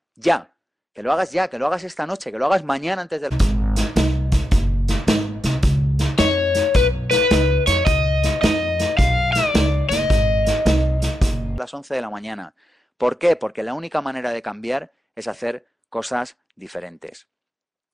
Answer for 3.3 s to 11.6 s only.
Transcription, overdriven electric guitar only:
6.19 C#5
6.76 B4
7.11 B4
7.67 C#5
7.85 D#5
8.41 D#5
8.97 F5
9.33 D5
9.89 D#5

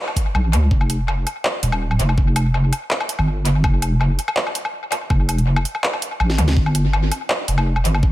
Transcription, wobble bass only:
0.34 A#1
0.53 D2
0.71 F1
1.63 D#1
2.00 F1
2.18 F1
3.19 G1
3.64 F1
5.10 F1
6.20 A1
6.38 D2
6.57 G1
7.48 F1
7.84 G1
8.03 G1

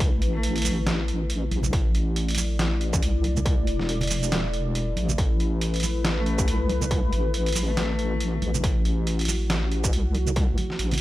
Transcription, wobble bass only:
Already playing: C2
0.22 A1
1.51 A1
1.73 A1
3.02 C2
3.67 E1
4.97 A1
5.18 A1
6.48 C2
7.13 A1
8.42 A1
8.64 A1
9.93 C2
10.79 A1

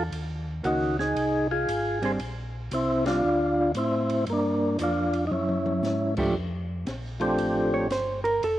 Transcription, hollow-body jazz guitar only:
0.64 D#3 A#3 C#4 F#4
2.02 G3 C4 D4
3.05 G3 C4 D4
4.80 F3 A#3 D4
6.17 F3 A3 D4 G4
7.74 C#5
7.92 C5
8.24 A#4
8.44 A4

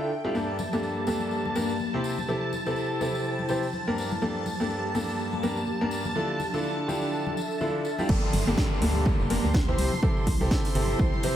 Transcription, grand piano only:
0.25 G3 D4 E4 F4 G4
0.35 G2 A#3 D4 G4 A4
0.73 G2 A#3 D4 G4 A4
1.07 G2 A#3 D4 G4 A4
1.56 G2 A#3 D4 G4 A#4
1.94 C3 C4 E4 G4 C5
2.28 C3 C4 E4 G4 A4
2.66 C3 C4 E4 G4 A4
3.01 C3 C4 E4 G4 A4
3.49 C3 C4 E4 G4 C5
3.87 G2 A#3 D4 G4 A#4
4.22 G2 A#3 D4 G4 A4
4.60 G2 A#3 D4 G4 A4
4.95 G2 A#3 D4 G4 A4
5.43 G2 A#3 D4 G4 A#4
5.81 G2 A#3 D4 G4 A#4
6.16 D3 D4 E4 F4 A4
6.54 D3 D4 E4 F4 A4
6.88 D3 D4 E4 F4 G4
7.61 D3 D4 E4 F4 A4
7.99 G3 D4 E4 F4 G4
8.09 G2 A#3 D4 G4 A4
8.47 G2 A#3 D4 G4 A4
8.82 G2 A#3 D4 G4 A4
9.30 G2 A#3 D4 G4 A#4
9.68 C3 C4 E4 G4 C5
10.03 C3 C4 E4 G4 A4
10.41 C3 C4 E4 G4 A4
10.75 C3 C4 E4 G4 A4
11.24 C3 C4 E4 G4 C5

